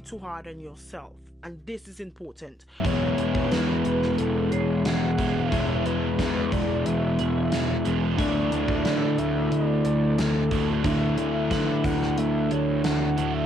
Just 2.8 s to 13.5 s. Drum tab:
HH |x-x-x-x-x-x-x-x-|x-x-x-x-x-x-x-x-|x-x-x-x-x-x-x-x-|x-x-x-x-x-x-x-x-|
SD |----o--o----o---|----o-------o---|----o-------o---|----o--o----o---|
BD |o--o----------o-|o---o-o---------|o--o----------o-|o---o-o---------|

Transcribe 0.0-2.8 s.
too hard on yourself. And this is important.